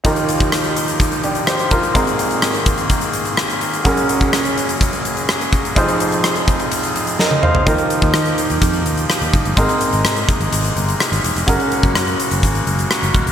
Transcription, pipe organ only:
<<
  \new Staff \with { instrumentName = "Pipe organ" } { \time 4/4 \key aes \lydian \tempo 4 = 126 << { g'1 | aes'1~ | aes'1~ | aes'1 |
g'1 | r1 | ges'1 | } \\ { ees'1 | c'1 | des'1 | ees'1 |
ees'1~ | ees'1 | r1 | } >> }
  \new Staff \with { instrumentName = "Pipe organ" } { \clef bass \time 4/4 \key aes \lydian << { bes1~ | bes1~ | bes1 | c'1 |
bes1 | aes1~ | aes1 | } \\ { f1 | ees1 | ges1 | f1 |
f1 | c1 | des1 | } >> }
>>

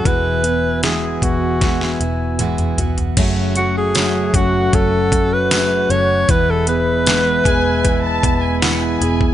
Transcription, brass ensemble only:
\new Staff \with { instrumentName = "Brass ensemble" } { \time 4/4 \key fis \minor \tempo 4 = 77 <fis' b' e'' gis''>1 | <a fis' cis'' fis''>1 | <gis b' e'' b''>1 | }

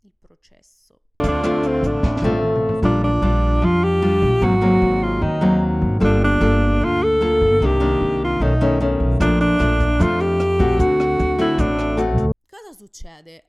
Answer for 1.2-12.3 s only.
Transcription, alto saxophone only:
\new Staff \with { instrumentName = "Alto saxophone" } { \time 4/4 \key bes \lydian \tempo 4 = 151 d'4 c'8 d'4. r4 | d'8 d'4. f'8 g'4. | fis'4. f'8 dis'4 r4 | d'8 d'4. f'8 a'4. |
g'4. f'8 dis'4 r4 | d'8 d'4. f'8 g'4. | fis'4. e'8 d'4 r4 | }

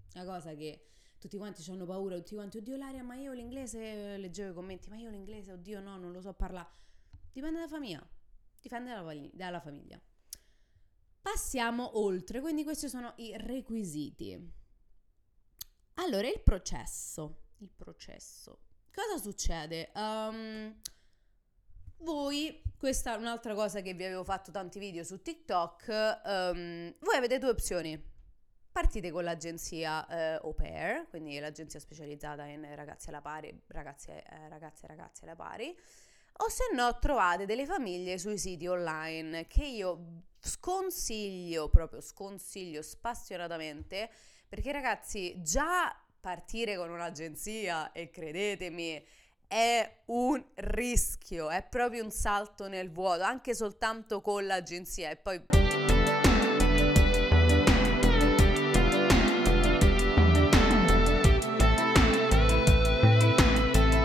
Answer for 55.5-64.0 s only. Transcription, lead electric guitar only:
\new Staff \with { instrumentName = "Lead electric guitar" } { \time 4/4 \key e \phrygian \tempo 4 = 84 g'8 a'4 b'2 a'8 | g'8 f'4. g'4 a'4 | g'8 a'4 b'2 a'8 | }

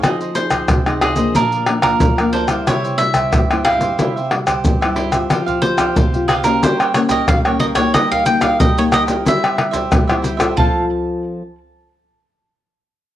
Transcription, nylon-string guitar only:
\new Staff \with { instrumentName = "Nylon-string guitar" } { \time 4/4 \key f \minor \tempo 4 = 91 << { f4 c4 bes,4 r4 | c4 g,4 c4 g,4 | f4 c4 g4 g4 | g4 g4 g4 g4 |
<f c' f' a'>8 r2. r8 | } \\ { <c' ees' aes'>8 <c' ees' aes'>8. <c' ees' aes'>8 <f bes d'>8. <f bes d'>8 r16 <f bes d'>8 <g c' e'>16~ | <g c' e'>8 <g c' e'>8. <g c' e'>8 <g c' e'>16 <g c' e'>16 r16 <g c'>8. <g c' e'>8 <c' f' g'>16~ | <c' f' g'>8 <c' f' g'>8 r16 <c' f' g'>8 <bes des' g'>8. <bes des' g'>8. <bes des' g'>8 <bes ees' g'>16~ | <bes ees' g'>8 <bes ees' g'>8 r16 <bes ees' g'>8 <c' e' g'>8. <c' e' g'>8 r16 <c' e' g'>8 <c' f' a'>16~ |
<c' f' a'>8 r2. r8 | } >> }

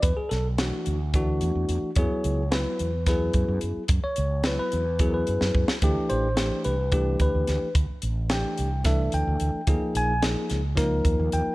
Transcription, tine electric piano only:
<<
  \new Staff \with { instrumentName = "Tine electric piano" } { \time 7/8 \key fis \minor \tempo 4 = 109 b'16 gis'16 a'8 r2 r8 | cis''4 b'4 b'4 r8 | r16 cis''4 b'4 <ais' b'>4 r16 | r8 c''4 b'4 b'4 |
r4 g''4 e''8 g''4~ | g''8 gis''8 r2 g''8 | }
  \new Staff \with { instrumentName = "Tine electric piano" } { \time 7/8 \key fis \minor r4 <e a d' fis'>8 r8 <e a d' fis'>4. | <fis b e' gis'>4 <fis b e'>8 r8 <fis b e' gis'>4. | r4 <fis b e' b'>8 r8 <fis b e' gis'>4. | <e a d' g'>4 <e a d' g'>8 r8 <e a d' g'>4. |
r4 <e a d' g'>8 r8 <e a d' a'>4. | <eis ais dis' gis'>4 <eis ais dis' gis'>8 r8 <eis ais dis' ais'>4. | }
>>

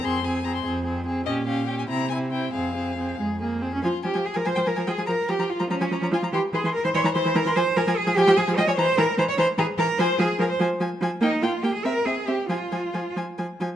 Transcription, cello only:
\new Staff \with { instrumentName = "Cello" } { \time 6/8 \key f \minor \tempo 4. = 97 f,4. f,4. | bes,4. c4. | f,4. f,4. | f'8 g'8 aes'16 bes'16 c''8 bes'8 aes'8 |
bes'8 g'8 f'8 des'4 f'8 | g'8 aes'8 bes'16 c''16 des''8 c''8 bes'8 | c''8 bes'8 aes'8 g'8 aes'8 ees''16 des''16 | c''8 bes'8 c''16 des''16 c''8 aes'8 bes'8 |
c''8 aes'8 bes'16 c''16 r4. | ees'8 f'8 g'16 aes'16 bes'8 aes'8 g'8 | f'4. r4. | }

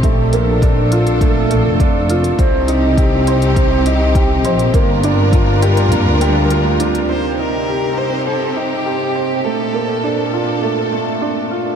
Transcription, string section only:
\new Staff \with { instrumentName = "String section" } { \time 4/4 \key c \dorian \tempo 4 = 102 <d' a'>1 | <c c' ees' g'>1 | <g d' f' bes'>1 | <c c' ees' g'>1 |
<bes, d' a'>1 | }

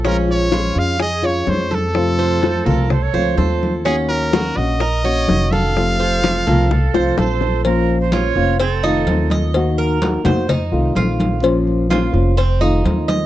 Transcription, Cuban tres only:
\new Staff \with { instrumentName = "Cuban tres" } { \time 4/4 \key f \phrygian \tempo 4 = 126 des'4 f'4 aes'8 des''4 a'8~ | a'8 c''4 a'4 c''8 a'4 | des'4 ges'4 bes'8 des''4 a'8~ | a'8 c''4 a'4 c''8 a'4 |
\key bes \minor r4 f'4 c'8 ees'4 ees''8~ | ees''8 bes'4 c''8 ees'4 f'4 | r4 f'4 c'8 ees'4 ees''8 | }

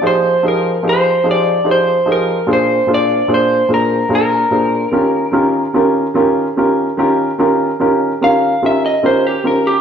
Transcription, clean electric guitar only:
\new Staff \with { instrumentName = "Clean electric guitar" } { \time 12/8 \key ees \major \tempo 4. = 49 c''8 bes'8 c''8 d''8 c''8 bes'8 c''8 d''8 c''8 bes'8 bes'4~ | bes'4 r2. f''8 e''16 ees''16 c''16 g'16 bes'16 g'16 | }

